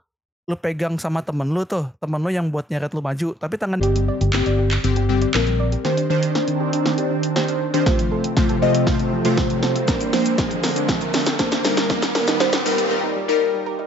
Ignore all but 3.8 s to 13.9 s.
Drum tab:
HH |xx-xxx-xxx-xxx-x|-x-x-x-x-x-x-x-x|-x-x-x-x-x-x-x-x|-xox-xox-xox-xox|
SH |----------------|----------------|----------------|xxxxxxxxxxxxxxxx|
CP |----x--x----x---|----------------|----------------|----------------|
SD |----o-------o---|o---o---o---o---|o---o---o---o-o-|o-o-o-o-o-oooooo|
BD |----------------|----------------|o---o---o---o---|o---o---o---o---|

HH |-xox-xox--------|
SH |xxxxxxxx--------|
CP |----------------|
SD |oooooo----------|
BD |o---------------|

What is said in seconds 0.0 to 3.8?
lu pegang sama temen lu tuh temen lu yang buat nyeret lu maju tapi tangan